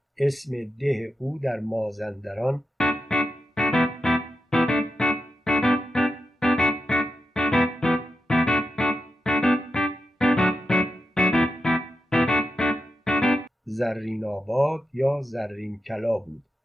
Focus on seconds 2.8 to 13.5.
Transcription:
2.81 F#4
3.11 A3 D4 F#4
3.57 A3 D4 F#4
3.73 E3 B3 E4 G4
4.04 E3 B3 E4 G4
4.53 E3 B3 E4 G4
4.68 A3 D4, muted clean electric guitar stroke
5.00 A3 D4 F#4
5.47 A3 D4 F#4
5.63 B3 D4 G4
5.95 B3 D4 G4
6.42 B3 D4 G4
6.58 A3 D4 F#4
6.89 A3 D4 F#4
7.36 A3 D4 F#4
7.52 E3 B3 E4 G4
7.83 E3 B3 G4, muted clean electric guitar stroke
8.30 E3 B3 E4 G4
8.47 A3 D4 F#4
8.78 A3 D4 F#4
9.26 A3 D4 F#4
9.43 B3 D4 G4
9.74 D4 G4, muted clean electric guitar stroke
10.21 B3 D4 G4
10.37 F#3 A3 D4 F#4
10.70 F#3 A3 D4 F#4
11.17 F#3 A3 D4 F#4
11.33 E3 B3 E4 G4
11.65 E3 B3 E4 G4
12.12 E3 B3 E4 G4
12.28 A3 D4 F#4
12.59 A3 D4 F#4
13.07 A3 D4 F#4
13.22 B3 D4 G4

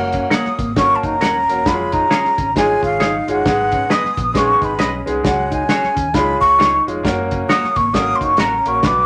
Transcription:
Already playing: F#1 A#3 C#4 F#4 A#4 F#5
0.13 C#4, kick, closed hi-hat
0.30 A#3 A#4 C#5 F#5 D#6, snare, closed hi-hat
0.45 muted fingered electric bass stroke, snare
0.58 G#1 A#3, kick, closed hi-hat
0.76 A#3 C#4 F#4 A4 C#6, kick, snare, closed hi-hat
0.83 A#4
0.96 A5
1.03 F#1 D#4 A#5, kick, closed hi-hat
1.21 D#1 C#4 A#4 C#5 F#5, snare, closed hi-hat
1.48 E1 A#3 C#4 F#4 A#4, closed hi-hat
1.66 F1 G#3 C#4 F4 F#4 B5, kick, snare, closed hi-hat
1.73 G#4
1.92 D#4 A#5, kick, closed hi-hat
2.10 C#4 G#4 C#5 F5, snare, closed hi-hat
2.24 muted fingered electric bass stroke, snare
2.38 G#1 C#4, kick, closed hi-hat
2.55 G#3 C#4 D#4 F4 G#4 G#5, kick, snare, closed hi-hat
2.83 G#1 F4 F5, kick, closed hi-hat
3.00 D#4 G#4 C#5 F5, snare, closed hi-hat
3.27 G1 G#3 C#4 F4 G#4, closed hi-hat
3.31 F#5
3.45 G#1 G#3 B3 D#4 G#4, kick, snare, closed hi-hat
3.72 C#4, kick, closed hi-hat
3.90 B3 G#4 B4 D#5 D#6, snare, closed hi-hat
4.04 muted fingered electric bass stroke, snare
4.17 A#1 B3, kick, closed hi-hat
4.34 G#3 B3 C#4 D#4 G#4 C#6, kick, snare, closed hi-hat
4.61 G#1 D#4 B5, kick, closed hi-hat
4.78 B1 C#4 G#4 B4 D#5, snare, closed hi-hat
5.06 C2 G#3 B3 D#4 G#4, closed hi-hat
5.23 C#2 G#3 C#4 F#4 G#4 F#5, kick, snare, closed hi-hat
5.51 D#4 G#5, kick, closed hi-hat
5.68 C#4 F#4 G#4 C#5, snare, closed hi-hat
5.83 muted fingered electric bass stroke, snare
5.95 D#2 C#4, kick, closed hi-hat
6.13 C#2 G#3 C#4 D#4 F4 G#4 B5, kick, snare, closed hi-hat
6.40 C#2 F4 C#6, kick, closed hi-hat
6.59 D#4 F4 G#4 C#5, snare, closed hi-hat
6.87 F1 G#3 C#4 F4 G#4, closed hi-hat
7.03 F#1 A#3 C#4 F#4 A#4, kick, snare, closed hi-hat
7.31 C#4, kick, closed hi-hat
7.49 A#3 F#4 A#4 C#5 D#6, snare, closed hi-hat
7.62 muted fingered electric bass stroke, snare
7.76 G#1 A#3 C#6, kick, closed hi-hat
7.93 A#3 C#4 F#4 A4 D#6, kick, snare, closed hi-hat
8.00 A#4
8.16 C6
8.21 F#1 D#4 C#6, kick, closed hi-hat
8.37 A1 C#4 F#4 A#4 C#5 A#5, snare, closed hi-hat
8.65 A#1 A#3 C#4 F#4 A#4 C#6, closed hi-hat
8.83 B1 B3 D4 F#4 B4 D6, kick, snare, closed hi-hat

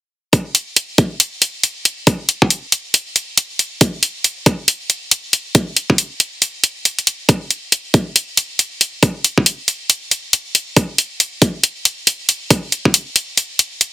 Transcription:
0.33 kick, closed hi-hat
0.55 closed hi-hat
0.76 closed hi-hat
0.98 kick, closed hi-hat
1.20 closed hi-hat
1.42 closed hi-hat
1.63 closed hi-hat
1.85 closed hi-hat
2.07 kick, closed hi-hat
2.29 closed hi-hat
2.42 kick
2.50 closed hi-hat
2.72 closed hi-hat
2.94 closed hi-hat
3.16 closed hi-hat
3.37 closed hi-hat
3.59 closed hi-hat
3.81 kick, closed hi-hat
4.03 closed hi-hat
4.24 closed hi-hat
4.46 kick, closed hi-hat
4.68 closed hi-hat
4.90 closed hi-hat
5.11 closed hi-hat
5.33 closed hi-hat
5.55 kick, closed hi-hat
5.76 closed hi-hat
5.90 kick
5.98 closed hi-hat
6.20 closed hi-hat
6.42 closed hi-hat
6.64 closed hi-hat
6.85 closed hi-hat
6.99 closed hi-hat
7.07 closed hi-hat
7.29 kick, closed hi-hat
7.51 closed hi-hat
7.72 closed hi-hat
7.94 kick, closed hi-hat
8.16 closed hi-hat
8.37 closed hi-hat
8.59 closed hi-hat
8.81 closed hi-hat
9.03 kick, closed hi-hat
9.24 closed hi-hat
9.38 kick
9.46 closed hi-hat
9.68 closed hi-hat
9.90 closed hi-hat
10.11 closed hi-hat
10.33 closed hi-hat
10.55 closed hi-hat
10.76 kick, closed hi-hat
10.98 closed hi-hat
11.20 closed hi-hat
11.42 kick, closed hi-hat
11.63 closed hi-hat
11.85 closed hi-hat
12.07 closed hi-hat
12.29 closed hi-hat
12.50 kick, closed hi-hat
12.72 closed hi-hat
12.85 kick
12.94 closed hi-hat
13.16 closed hi-hat
13.37 closed hi-hat
13.59 closed hi-hat
13.81 closed hi-hat

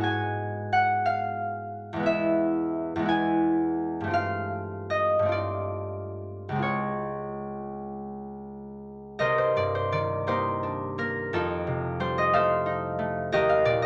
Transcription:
Already playing: G#2 G#3 B3
0.01 F#4 G#5
0.73 F#5
1.06 F5
1.93 E2 G#3
2.00 B3 E4
2.06 E5
2.96 E2 G#3
3.02 B3 E4
3.09 G#5
4.00 G2 A3
4.07 C4 F4
4.13 F5
4.90 D#5
5.19 G2 A3
5.25 C4 F4
5.32 D5
6.49 C#2 G#3
6.55 C4 F4
6.62 C#5
9.19 C2 A#4 C5 D#5
9.38 C5
9.56 G2 D5
9.75 C5
9.92 D#3 D5
10.27 A#3 D#4 G4 C5
10.63 D4
10.98 A#3 A#4
11.33 F2 D#4 F4 A4
11.67 C3
12.00 G3 C5
12.18 D#5
12.33 A3 A4 C5 F5
12.66 D#4
12.99 A3
13.32 D#2 G4 A#4 D#5
13.49 F5
13.65 A#2 D5
13.82 D#5

